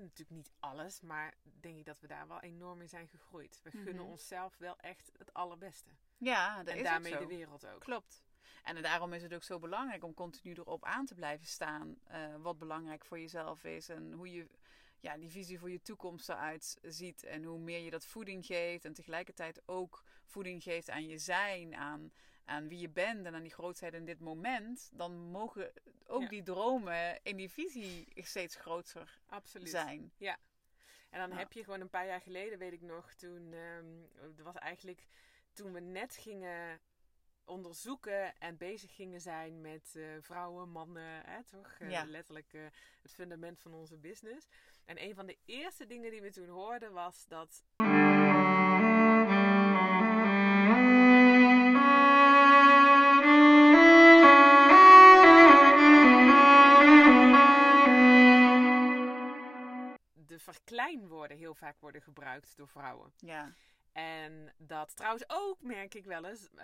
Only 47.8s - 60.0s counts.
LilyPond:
\new Staff \with { instrumentName = "Cello" } { \time 4/4 \key b \minor \tempo 4 = 60 <d g>8 fis8 a8 g8 fis16 a16 g8 b4 | cis'4. d'8 e'8 cis'8 fis'8 e'16 cis'16 | d'16 b16 cis'8 d'16 b16 cis'8 b4 r4 | }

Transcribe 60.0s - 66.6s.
de verkleinwoorden heel vaak worden gebruikt door vrouwen. Ja, En dat trouwens ook, merk ik wel eens,